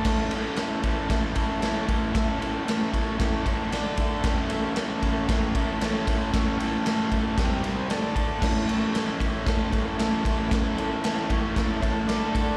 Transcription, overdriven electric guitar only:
\new Staff \with { instrumentName = "Overdriven electric guitar" } { \time 4/4 \key a \major \tempo 4 = 115 <a, e a cis' e' a'>8 <a, e a cis' e' a'>8 <a, e a cis' e' a'>8 <a, e a cis' e' a'>8 <a, e a cis' e' a'>8 <a, e a cis' e' a'>8 <a, e a cis' e' a'>8 <a, e a cis' e' a'>8 | <a, e a cis' e' a'>8 <a, e a cis' e' a'>8 <a, e a cis' e' a'>8 <a, e a cis' e' a'>8 <a, e a cis' e' a'>8 <a, e a cis' e' a'>8 <d a d' a'>8 <d a d' a'>8 | <a, e a cis' e' a'>8 <a, e a cis' e' a'>8 <a, e a cis' e' a'>8 <a, e a cis' e' a'>8 <a, e a cis' e' a'>8 <a, e a cis' e' a'>8 <a, e a cis' e' a'>8 <a, e a cis' e' a'>8 | <a, e a cis' e' a'>8 <a, e a cis' e' a'>8 <a, e a cis' e' a'>8 <a, e a cis' e' a'>8 <c g c' g'>8 <c g c' g'>8 <d a d' a'>8 <d a d' a'>8 |
<a, e a cis' e' a'>8 <a, e a cis' e' a'>8 <a, e a cis' e' a'>8 <a, e a cis' e' a'>8 <a, e a cis' e' a'>8 <a, e a cis' e' a'>8 <a, e a cis' e' a'>8 <a, e a cis' e' a'>8 | <a, e a cis' e' a'>8 <a, e a cis' e' a'>8 <a, e a cis' e' a'>8 <a, e a cis' e' a'>8 <a, e a cis' e' a'>8 <a, e a cis' e' a'>8 <d a d' a'>8 <d a d' a'>8 | }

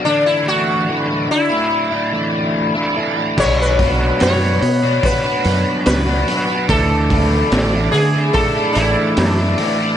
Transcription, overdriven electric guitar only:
\new Staff \with { instrumentName = "Overdriven electric guitar" } { \time 4/4 \key d \major \tempo 4 = 72 <d e a d' e'>8 <e a d' e'>8 <d e a d' e'>16 <a d' e'>8 <a d' e'>8 <a d' e'>16 <e a d' e'>8. <a d' e'>16 <e a d' e'>16 <a d' e'>16 | <b, fis b d' fis'>8 <fis b d' fis'>8 <b, fis b d' fis'>16 <b d' fis'>8 <b d' fis'>8 <b d' fis'>16 <fis b d' fis'>8. <b d' fis'>16 <fis b d' fis'>16 <b d' fis'>16 | <d e a d' e'>8 <e a d' e'>8 <d e a d' e'>16 <a d' e'>8 <a d' e'>8 <a d' e'>16 <e a d' e'>8. <a d' e'>16 <e a d' e'>16 <a d' e'>16 | }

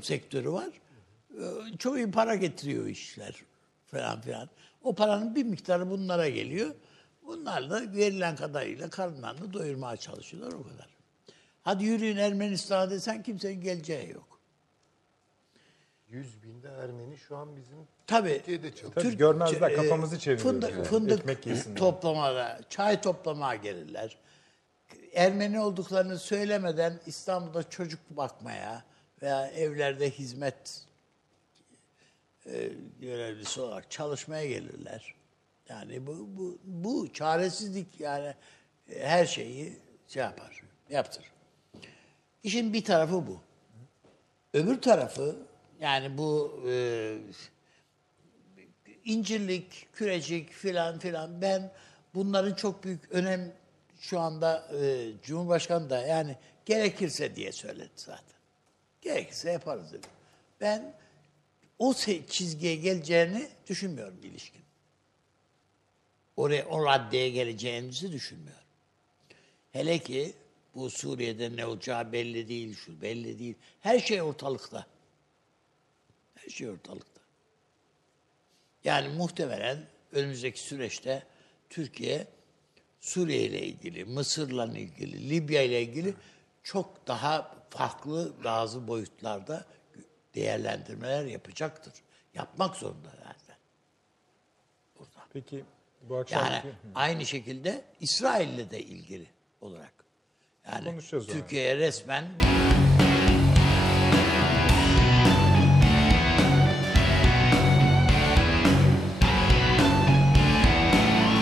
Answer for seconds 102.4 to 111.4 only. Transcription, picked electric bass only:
\new Staff \with { instrumentName = "Picked electric bass" } { \clef bass \time 4/4 \key e \dorian \tempo 4 = 106 fis,,8 fis,,8 fis,8 fis,,8 fis,,4 e,4 | \key fis \minor fis,,8 b,,8 fis,,8 fis,,8 d,8 e,8 fis,,8 r8 | fis,,8 b,,8 fis,,8 fis,,8 d,8 e,8 fis,,8 r8 | fis,,8 b,,8 fis,,8 fis,,8 d,8 e,8 a,,4 | }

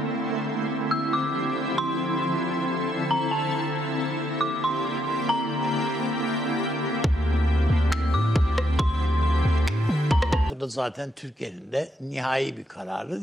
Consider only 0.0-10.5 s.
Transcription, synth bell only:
\new Staff \with { instrumentName = "Synth bell" } { \time 4/4 \key d \minor \tempo 4 = 137 r2 e'''8 d'''4. | c'''2. bes''8 a''8 | r2 d'''8 c'''4. | bes''2 r2 |
r2 e'''8 d'''4. | c'''2. bes''8 a''8 | }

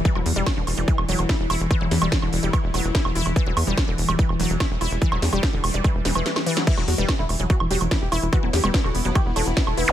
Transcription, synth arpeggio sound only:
\new Staff \with { instrumentName = "Synth arpeggio sound" } { \clef bass \time 4/4 \key e \minor \tempo 4 = 145 e16 fis16 r16 g16 r16 d16 r16 g16 e16 r16 fis16 r16 e'16 r16 e'16 r16 | e16 fis16 r16 g16 r16 d16 r16 g16 e16 r16 fis16 r16 e'16 r16 e'16 r16 | e16 fis16 r16 g16 r16 d16 r16 g16 e16 r16 fis16 r16 e'16 r16 e'16 r16 | e16 fis16 r16 g16 r16 d16 r16 g16 e16 r16 e16 e16 e16 r16 e16 fis16 |
e16 fis16 r16 g16 r16 d16 r16 fis16 e16 r16 fis16 r16 e'16 r16 e'16 r16 | e16 fis16 r16 g16 r16 d16 r16 fis16 e16 r16 fis16 r16 e'16 r16 e'16 r16 | }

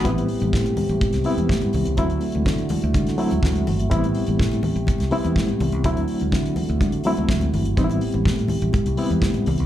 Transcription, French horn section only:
\new Staff \with { instrumentName = "French horn section" } { \time 4/4 \key a \dorian \tempo 4 = 124 << { <c g'>1 | <d e' fis'>1 | g'1 | <d e' fis'>1 |
g'1 | } \\ { a1 | c1~ | c1 | c1~ |
c1 | } >> }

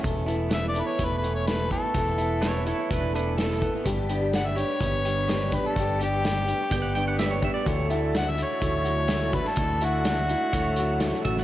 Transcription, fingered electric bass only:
\new Staff \with { instrumentName = "Fingered electric bass" } { \clef bass \time 4/4 \key g \lydian \tempo 4 = 126 e,,2 e,,2 | e,,2 e,,2 | g,,2 g,,2 | g,,2 g,,2 |
d,2 d,2 | d,2 d,4. a,,8 | }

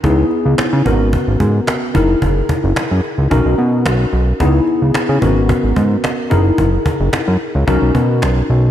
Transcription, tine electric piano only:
\new Staff \with { instrumentName = "Tine electric piano" } { \time 4/4 \key cis \dorian \tempo 4 = 110 <b dis' e' gis'>4. <b cis' fis' ais'>2 <dis' e' gis' ais'>8~ | <dis' e' gis' ais'>2 <cis' dis' fis' ais'>2 | <b dis' e' gis'>4. <b cis' fis' ais'>2 <dis' e' gis' ais'>8~ | <dis' e' gis' ais'>2 <cis' dis' fis' ais'>2 | }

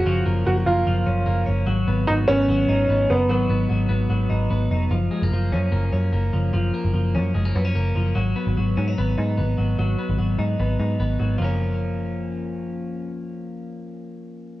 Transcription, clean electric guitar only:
\new Staff \with { instrumentName = "Clean electric guitar" } { \time 4/4 \key fis \major \tempo 4 = 148 <eis ais cis'>8 ais8 eis8 ais8 eis8 cis'8 ais8 cis'8 | fis8 b8 fis8 b8 fis8 dis'8 b8 dis'8 | fis8 b8 fis8 b8 fis8 dis'8 b8 dis'8 | eis8 gis16 ais16 eis8 cis'8 ais8 cis'8 ais8 eis8 |
eis8 ais8 eis8 cis'8 gis16 ais16 b16 cis'16 ais8 eis8 | fis8 b8 fis8 cis'16 dis'16 b8 dis'8 b8 fis8 | fis8 b8 fis8 dis'8 b8 dis'8 b8 fis8 | <eis ais cis'>1~ |
<eis ais cis'>1 | }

